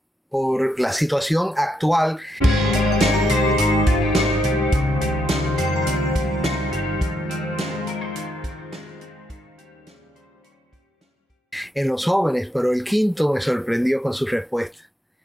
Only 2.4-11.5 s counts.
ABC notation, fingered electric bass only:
X:1
M:4/4
L:1/8
Q:1/4=105
K:Ab
V:1 name="Fingered electric bass" clef=bass
A,,, A,,, A,,, C,, A,,, A,,, A,,, C,, | D,, D,, D,, F,, D,, D,, D,, G,,, | z8 | z8 |]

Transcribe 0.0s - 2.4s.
por la situación actual